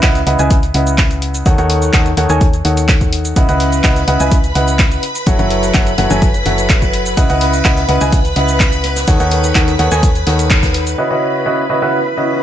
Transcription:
0.02 C#2 C#3 E4 B4 D#5 F#5, kick, snare, clap, closed hi-hat, shaker
0.15 snare, closed hi-hat, shaker
0.27 C#2 C#3 E4 B4 D#5 F#5, closed hi-hat, open hi-hat
0.39 C#2 C#3 E4 B4 D#5 G#5, closed hi-hat, shaker
0.50 kick, closed hi-hat, shaker
0.63 closed hi-hat, shaker
0.74 C#2 C#3 E4 B4 D#5 F#5, closed hi-hat, open hi-hat
0.87 closed hi-hat, shaker
0.98 kick, snare, clap, closed hi-hat, shaker
1.11 closed hi-hat, shaker
1.22 closed hi-hat, open hi-hat
1.34 closed hi-hat, shaker
1.46 D#2 D#3 D#4 A4 C#5 F#5, kick, closed hi-hat, shaker
1.58 D#2 D#3 D#4 A4 C#5 F#5, closed hi-hat, shaker
1.69 closed hi-hat, open hi-hat
1.82 closed hi-hat, shaker
1.93 D#2 D#3 D#4 A4 C#5 F#5, kick, snare, clap, closed hi-hat, shaker
2.06 closed hi-hat, shaker
2.17 D#2 D#3 D#4 A4 C#5 F#5, closed hi-hat, open hi-hat
2.30 D#2 D#3 D#4 A4 C#5 G#5, closed hi-hat, shaker
2.41 kick, closed hi-hat, shaker
2.53 closed hi-hat, shaker
2.65 D#2 D#3 D#4 A4 C#5 F#5, closed hi-hat, open hi-hat
2.77 open hi-hat, shaker
2.88 kick, snare, clap, closed hi-hat, shaker
3.01 kick, closed hi-hat, shaker
3.13 closed hi-hat, open hi-hat
3.25 closed hi-hat, shaker
3.36 C#2 C#3 E4 B4 D#5 F#5 B5, kick, closed hi-hat, shaker
3.49 C#2 C#3 E4 B4 D#5 F#5, closed hi-hat, shaker
3.60 snare, closed hi-hat, open hi-hat
3.72 closed hi-hat, shaker
3.83 C#2 C#3 E4 B4 D#5 F#5, kick, snare, clap, closed hi-hat, shaker
3.96 snare, closed hi-hat, shaker
4.07 C#2 C#3 E4 B4 D#5 F#5, closed hi-hat, open hi-hat
4.20 C#2 C#3 E4 B4 D#5 G#5, closed hi-hat, shaker
4.32 kick, closed hi-hat, shaker
4.44 closed hi-hat, shaker
4.55 C#2 C#3 E4 B4 D#5 F#5, closed hi-hat, open hi-hat
4.68 closed hi-hat, shaker
4.79 kick, snare, clap, closed hi-hat, shaker
4.92 closed hi-hat, shaker
5.03 closed hi-hat, open hi-hat
5.15 closed hi-hat, shaker
5.26 F#1 F#3 E4 A4 C#5 F#5, kick, closed hi-hat, shaker
5.39 F#1 F#3 E4 A4 C#5 F#5, closed hi-hat, shaker
5.50 closed hi-hat, open hi-hat
5.63 closed hi-hat, shaker
5.74 F#1 F#3 E4 A4 C#5 F#5, kick, snare, clap, closed hi-hat, shaker
5.87 closed hi-hat, shaker
5.98 F#1 F#3 E4 A4 C#5 F#5, closed hi-hat, open hi-hat
6.10 F#1 F#3 E4 A4 C#5 G#5, closed hi-hat, shaker
6.22 kick, closed hi-hat, shaker
6.34 closed hi-hat, shaker
6.46 F#1 F#3 E4 A4 C#5 F#5, closed hi-hat, open hi-hat
6.58 open hi-hat, shaker
6.69 kick, snare, clap, closed hi-hat, shaker
6.82 kick, closed hi-hat, shaker
6.93 closed hi-hat, open hi-hat
7.06 closed hi-hat, shaker
7.17 C#2 C#3 E4 B4 D#5 F#5, kick, closed hi-hat, shaker
7.30 C#2 C#3 E4 B4 D#5 F#5, closed hi-hat, shaker
7.41 snare, closed hi-hat, open hi-hat
7.54 closed hi-hat, shaker
7.65 C#2 C#3 E4 B4 D#5 F#5, kick, snare, clap, closed hi-hat, shaker
7.77 snare, closed hi-hat, shaker
7.89 C#2 C#3 E4 B4 D#5 F#5, closed hi-hat, open hi-hat
8.01 C#2 C#3 E4 B4 D#5 G#5, closed hi-hat, shaker
8.12 kick, closed hi-hat, shaker
8.25 closed hi-hat, shaker
8.36 C#2 C#3 E4 B4 D#5 F#5, closed hi-hat, open hi-hat
8.49 closed hi-hat, shaker
8.60 kick, snare, clap, closed hi-hat, shaker
8.72 closed hi-hat, shaker
8.84 snare, closed hi-hat, open hi-hat
8.96 snare, closed hi-hat, shaker
9.07 D#2 D#3 D#4 A4 C#5 F#5, kick, snare, closed hi-hat, shaker
9.20 D#2 D#3 D#4 A4 C#5 F#5, closed hi-hat, shaker
9.31 closed hi-hat, open hi-hat
9.44 closed hi-hat, shaker
9.55 D#2 D#3 D#4 A4 C#5 F#5, kick, snare, clap, closed hi-hat, shaker
9.68 closed hi-hat, shaker
9.79 D#2 D#3 D#4 A4 C#5 F#5, closed hi-hat, open hi-hat
9.91 D#2 D#3 D#4 A4 C#5 G#5, closed hi-hat, shaker
10.03 kick, closed hi-hat, shaker
10.15 closed hi-hat, shaker
10.27 D#2 D#3 D#4 A4 C#5 F#5, snare, closed hi-hat, open hi-hat
10.39 closed hi-hat, open hi-hat, shaker
10.50 kick, clap, closed hi-hat, shaker
10.63 kick, snare, closed hi-hat, shaker
10.74 closed hi-hat, open hi-hat
10.86 closed hi-hat, shaker
10.98 C#3 C#4 E4 F#4 B4 D#5 B5
11.11 C#3 C#4 E4 F#4 B4 D#5
11.15 B4
11.41 C#5 D#6
11.46 C#3 C#4 E4 F#4 B4 D#5
11.58 F#5
11.70 C#3 C#4 E4 F#4 B4 D#5
11.82 C#3 C#4 E4 F#4 B4 E5
12.17 C#3 C#4 E4 F#4 B4 D#5

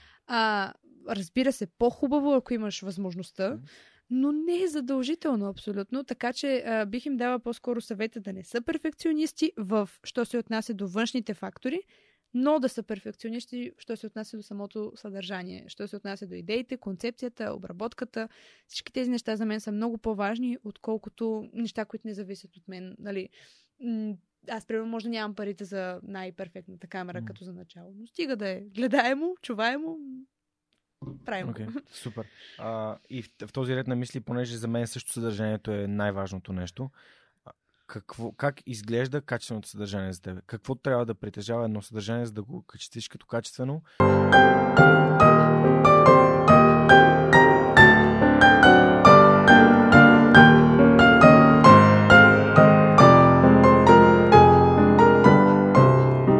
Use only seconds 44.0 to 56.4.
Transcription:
Already playing: G1 G2 C5 C6
44.32 C4 G4 G5 G6
44.77 D#3 C4 G4 F5 F6
45.20 D#1 D#2 D#5 D#6
45.64 C4 G4
45.85 D5 D6
46.06 D#3 C4 G4 C5 C6
46.48 D#1 D#2 D#5 D#6
46.89 C4 G4 G5 G6
47.33 D#3 C4 G4 A#5 A#6
47.77 D1 D2 A5 A6
48.21 C4 D4
48.41 G5 G6
48.63 F#3 C4 D4 F#5 F#6
49.05 G1 G2 D5 D6
49.48 A#3 D4 G5 G6
49.92 D3 A#3 D4 F5 F6
50.35 D#1 D#2 G5 G6
50.79 A#3 C#4
50.99 F5 F6
51.21 D#3 A#3 C#4 D#5 D#6
51.64 G#1 G#2 C5 C6
52.10 G#3 C4 F5 F6
52.56 D#3 G#3 C4 D#5 D#6
52.98 F1 F2 D5 D6
53.43 G#3 C4
53.64 C5 C6
53.87 F3 G#3 C4 A#4 A#5
54.32 F1 F2 G#4 G#5
54.77 G#3 D4
54.99 A#4 A#5
55.24 G1 G2 D3 G3 D4 B4 B5
55.75 C1 C2 C5 C6
56.27 G3 D#4

